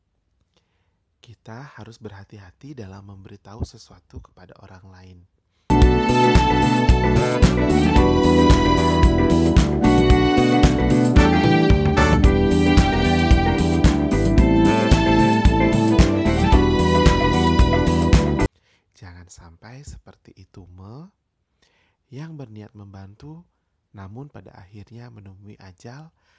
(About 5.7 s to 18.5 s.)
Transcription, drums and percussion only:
5.71 high conga medium
5.82 kick loud
5.82 closed hi-hat soft
5.82 muted conga medium
6.09 open hi-hat medium
6.24 closed hi-hat soft
6.35 kick loud
6.35 snare loud
6.35 clap loud
6.35 closed hi-hat medium
6.35 high conga medium
6.62 open hi-hat medium
6.62 low conga medium
6.76 closed hi-hat soft
6.89 kick loud
6.89 closed hi-hat medium
6.89 muted conga medium
7.16 open hi-hat medium
7.16 muted conga medium
7.16 low conga medium
7.31 closed hi-hat soft
7.42 kick loud
7.42 snare loud
7.42 clap medium
7.42 closed hi-hat medium
7.42 high conga medium
7.69 open hi-hat medium
7.84 closed hi-hat soft
7.84 high conga medium
7.96 kick medium
7.96 closed hi-hat medium
7.96 muted conga medium
8.23 open hi-hat medium
8.39 closed hi-hat soft
8.50 kick loud
8.50 snare loud
8.50 clap medium
8.50 closed hi-hat medium
8.50 high conga medium
8.77 open hi-hat medium
8.77 muted conga soft
8.91 closed hi-hat soft
9.03 kick loud
9.03 closed hi-hat medium
9.03 muted conga medium
9.30 open hi-hat medium
9.30 muted conga medium
9.46 closed hi-hat soft
9.57 kick loud
9.57 snare loud
9.57 clap medium
9.57 closed hi-hat medium
9.57 high conga medium
9.84 open hi-hat medium
9.98 closed hi-hat soft
9.98 high conga medium
10.10 kick loud
10.10 closed hi-hat medium
10.10 muted conga medium
10.37 open hi-hat medium
10.52 closed hi-hat soft
10.63 kick loud
10.63 snare loud
10.63 clap loud
10.63 closed hi-hat medium
10.63 high conga medium
10.90 open hi-hat medium
10.90 muted conga soft
10.90 low conga medium
11.05 closed hi-hat soft
11.16 kick loud
11.16 snare medium
11.16 muted conga medium
11.43 high tom medium
11.43 muted conga medium
11.43 low conga medium
11.70 kick medium
11.70 mid tom medium
11.70 high conga medium
11.86 mid tom medium
11.98 floor tom medium
12.12 floor tom medium
12.12 high conga medium
12.24 kick medium
12.24 closed hi-hat medium
12.24 muted conga medium
12.51 open hi-hat medium
12.67 closed hi-hat soft
12.77 kick medium
12.77 snare loud
12.77 clap medium
12.77 closed hi-hat soft
12.77 high conga medium
13.05 open hi-hat medium
13.19 closed hi-hat soft
13.31 kick loud
13.31 closed hi-hat medium
13.31 muted conga medium
13.58 open hi-hat medium
13.58 muted conga medium
13.73 closed hi-hat soft
13.84 kick loud
13.84 snare loud
13.84 clap medium
13.84 closed hi-hat medium
13.84 high conga medium
14.11 open hi-hat medium
14.25 closed hi-hat medium
14.25 high conga medium
14.38 kick medium
14.38 closed hi-hat soft
14.38 muted conga medium
14.65 open hi-hat medium
14.81 closed hi-hat soft
14.91 kick loud
14.91 snare loud
14.91 clap medium
14.91 closed hi-hat medium
14.91 high conga medium
15.19 open hi-hat medium
15.19 muted conga soft
15.19 low conga medium
15.33 closed hi-hat soft
15.45 kick medium
15.45 closed hi-hat medium
15.45 muted conga medium
15.73 open hi-hat medium
15.73 muted conga medium
15.73 low conga medium
15.88 closed hi-hat soft
15.99 kick loud
15.99 snare loud
15.99 clap medium
15.99 closed hi-hat medium
15.99 high conga medium
16.26 open hi-hat medium
16.40 closed hi-hat medium
16.40 high conga medium
16.52 kick medium
16.52 closed hi-hat medium
16.52 muted conga medium
16.79 open hi-hat medium
16.95 closed hi-hat soft
17.05 kick medium
17.05 snare loud
17.05 clap loud
17.05 closed hi-hat medium
17.05 high conga medium
17.33 open hi-hat medium
17.33 muted conga soft
17.47 closed hi-hat soft
17.59 kick loud
17.59 closed hi-hat medium
17.59 muted conga medium
17.86 open hi-hat medium
17.86 muted conga soft
18.02 closed hi-hat soft
18.13 kick loud
18.13 snare loud
18.13 clap medium
18.13 closed hi-hat medium
18.13 high conga medium
18.40 open hi-hat medium

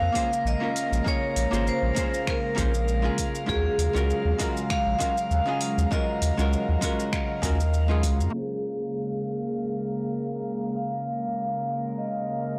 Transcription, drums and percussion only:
0.15 kick medium
0.15 open hi-hat medium
0.15 shaker medium
0.33 shaker soft
0.47 shaker soft
0.76 open hi-hat medium
0.76 shaker medium
0.93 shaker soft
1.06 kick loud
1.06 shaker soft
1.36 open hi-hat medium
1.36 shaker medium
1.53 shaker soft
1.67 shaker soft
1.96 kick loud
1.96 open hi-hat medium
1.96 shaker medium
2.14 shaker soft
2.27 finger snap medium
2.27 kick loud
2.27 shaker soft
2.58 kick medium
2.58 open hi-hat medium
2.58 shaker medium
2.74 shaker soft
2.88 shaker soft
3.18 kick medium
3.18 open hi-hat medium
3.18 shaker medium
3.35 shaker soft
3.49 kick loud
3.49 shaker soft
3.79 open hi-hat medium
3.79 shaker medium
3.96 shaker soft
4.10 shaker soft
4.39 kick medium
4.39 open hi-hat medium
4.39 shaker medium
4.57 shaker soft
4.70 finger snap medium
4.70 kick loud
4.70 shaker soft
5.00 kick medium
5.00 open hi-hat medium
5.00 shaker medium
5.18 shaker soft
5.31 shaker soft
5.61 open hi-hat medium
5.61 shaker medium
5.78 shaker soft
5.92 kick loud
5.92 shaker soft
6.22 open hi-hat medium
6.22 shaker medium
6.39 shaker soft
6.53 shaker soft
6.82 kick medium
6.82 open hi-hat loud
6.82 shaker medium
7.00 shaker soft
7.13 finger snap medium
7.13 kick loud
7.13 shaker soft
7.43 kick loud
7.43 open hi-hat medium
7.43 shaker medium
7.60 shaker soft
7.74 shaker soft
8.03 kick medium
8.03 open hi-hat medium
8.03 shaker medium
8.21 shaker soft

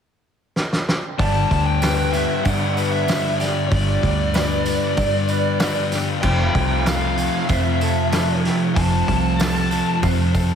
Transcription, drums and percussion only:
0.56 snare medium
0.73 snare medium
0.89 snare medium
1.19 kick loud
1.19 open hi-hat medium
1.51 kick medium
1.51 open hi-hat medium
1.82 snare loud
1.82 open hi-hat medium
1.82 tambourine medium
2.13 open hi-hat medium
2.13 tambourine medium
2.45 kick loud
2.45 open hi-hat medium
2.45 tambourine medium
2.77 open hi-hat medium
2.77 tambourine medium
3.08 snare loud
3.08 open hi-hat medium
3.08 tambourine medium
3.40 snare soft
3.40 open hi-hat medium
3.40 tambourine medium
3.71 kick loud
3.71 open hi-hat medium
4.03 kick medium
4.03 open hi-hat medium
4.34 snare loud
4.34 open hi-hat medium
4.34 tambourine medium
4.66 open hi-hat medium
4.66 tambourine medium
4.97 kick loud
4.97 open hi-hat medium
4.97 tambourine medium
5.28 open hi-hat soft
5.28 tambourine medium
5.60 snare loud
5.60 open hi-hat medium
5.60 tambourine medium
5.92 snare soft
5.92 open hi-hat medium
5.92 tambourine medium
6.23 kick loud
6.23 crash loud
6.55 kick medium
6.55 open hi-hat medium
6.86 snare loud
6.86 open hi-hat medium
6.86 tambourine loud
7.17 open hi-hat medium
7.17 tambourine medium
7.49 kick loud
7.49 open hi-hat medium
7.49 tambourine medium
7.81 open hi-hat medium
7.81 tambourine medium
8.12 snare loud
8.12 open hi-hat medium
8.12 tambourine medium
8.45 snare soft
8.45 open hi-hat medium
8.76 kick loud
8.76 open hi-hat medium
8.76 tambourine soft
9.08 kick medium
9.08 open hi-hat medium
9.40 snare loud
9.40 open hi-hat medium
9.40 tambourine medium
9.71 open hi-hat medium
9.71 tambourine medium
10.03 kick loud
10.03 open hi-hat medium
10.03 tambourine medium
10.35 kick medium
10.35 open hi-hat medium
10.35 tambourine medium

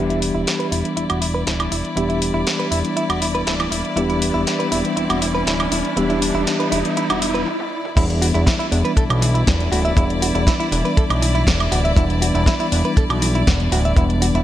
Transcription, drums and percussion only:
0.10 closed hi-hat soft
0.22 open hi-hat loud
0.47 snare loud
0.47 closed hi-hat medium
0.60 closed hi-hat soft
0.72 open hi-hat medium
0.85 closed hi-hat soft
0.97 closed hi-hat medium
1.10 closed hi-hat medium
1.10 high woodblock medium
1.22 open hi-hat loud
1.47 snare loud
1.47 closed hi-hat medium
1.60 closed hi-hat soft
1.60 high woodblock medium
1.72 open hi-hat medium
1.85 closed hi-hat soft
1.97 closed hi-hat medium
2.10 closed hi-hat soft
2.22 open hi-hat loud
2.47 snare loud
2.47 closed hi-hat medium
2.60 closed hi-hat soft
2.72 open hi-hat medium
2.85 closed hi-hat medium
2.97 closed hi-hat medium
3.10 closed hi-hat medium
3.10 high woodblock medium
3.22 open hi-hat loud
3.35 closed hi-hat soft
3.47 snare loud
3.47 closed hi-hat medium
3.60 closed hi-hat soft
3.60 high woodblock medium
3.72 open hi-hat medium
3.85 closed hi-hat soft
3.97 closed hi-hat medium
4.10 closed hi-hat soft
4.22 open hi-hat loud
4.47 snare loud
4.47 closed hi-hat medium
4.60 closed hi-hat soft
4.72 open hi-hat medium
4.85 closed hi-hat soft
4.97 closed hi-hat medium
5.10 closed hi-hat soft
5.10 high woodblock medium
5.22 open hi-hat loud
5.47 snare loud
5.47 closed hi-hat medium
5.60 closed hi-hat soft
5.60 high woodblock medium
5.72 open hi-hat medium
5.85 closed hi-hat soft
5.97 closed hi-hat medium
6.10 closed hi-hat soft
6.22 open hi-hat loud
6.47 snare loud
6.47 closed hi-hat medium
6.60 closed hi-hat soft
6.72 open hi-hat loud
6.85 closed hi-hat soft
6.97 closed hi-hat medium
7.10 closed hi-hat medium
7.10 high woodblock medium
7.22 open hi-hat loud
7.35 closed hi-hat soft
7.47 high tom medium
7.60 high tom medium
7.85 mid tom medium
7.97 kick loud
7.97 closed hi-hat medium
7.97 crash loud
8.10 closed hi-hat soft
8.22 open hi-hat loud
8.35 closed hi-hat soft
8.47 kick loud
8.47 snare loud
8.47 closed hi-hat medium
8.60 closed hi-hat soft
8.72 open hi-hat medium
8.85 closed hi-hat soft
8.97 kick loud
8.97 closed hi-hat medium
9.10 closed hi-hat soft
9.10 high woodblock medium
9.22 open hi-hat loud
9.35 closed hi-hat soft
9.47 kick loud
9.47 snare loud
9.47 closed hi-hat medium
9.60 closed hi-hat soft
9.72 open hi-hat medium
9.85 closed hi-hat soft
9.97 kick loud
9.97 closed hi-hat medium
10.10 closed hi-hat soft
10.22 open hi-hat loud
10.35 closed hi-hat soft
10.47 kick loud
10.47 snare loud
10.47 closed hi-hat medium
10.60 closed hi-hat soft
10.72 open hi-hat loud
10.85 closed hi-hat soft
10.97 kick loud
10.97 closed hi-hat medium
11.10 closed hi-hat soft
11.10 high woodblock medium
11.22 open hi-hat loud
11.35 closed hi-hat soft
11.47 kick loud
11.47 snare loud
11.47 closed hi-hat medium
11.60 closed hi-hat soft
11.60 high woodblock medium
11.72 open hi-hat loud
11.85 closed hi-hat soft
11.97 kick loud
11.97 closed hi-hat medium
12.10 closed hi-hat soft
12.22 open hi-hat loud
12.35 closed hi-hat soft
12.46 kick loud
12.46 snare loud
12.46 closed hi-hat medium
12.60 closed hi-hat soft
12.72 open hi-hat loud
12.85 closed hi-hat soft
12.97 kick loud
12.97 closed hi-hat medium
13.10 closed hi-hat soft
13.10 high woodblock medium
13.22 open hi-hat loud
13.35 closed hi-hat soft
13.47 kick loud
13.47 snare loud
13.47 closed hi-hat medium
13.60 closed hi-hat soft
13.72 open hi-hat loud
13.85 closed hi-hat soft
13.97 kick loud
13.97 closed hi-hat medium
14.10 closed hi-hat soft
14.22 open hi-hat loud
14.35 closed hi-hat soft

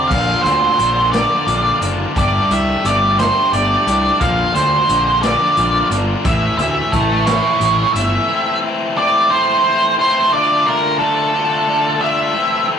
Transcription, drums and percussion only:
0.11 kick loud
0.11 crash medium
0.45 closed hi-hat medium
0.79 closed hi-hat medium
1.14 snare loud
1.14 closed hi-hat medium
1.48 closed hi-hat medium
1.82 closed hi-hat medium
2.16 kick loud
2.16 closed hi-hat medium
2.51 closed hi-hat medium
2.85 closed hi-hat medium
3.19 snare loud
3.19 closed hi-hat medium
3.53 closed hi-hat medium
3.87 closed hi-hat medium
4.21 kick loud
4.21 closed hi-hat medium
4.55 closed hi-hat medium
4.89 closed hi-hat medium
5.23 snare loud
5.23 closed hi-hat medium
5.57 closed hi-hat medium
5.91 closed hi-hat medium
6.25 kick loud
6.25 closed hi-hat medium
6.59 closed hi-hat medium
6.93 kick medium
6.93 closed hi-hat medium
7.27 snare loud
7.27 closed hi-hat medium
7.61 closed hi-hat medium
7.96 closed hi-hat medium

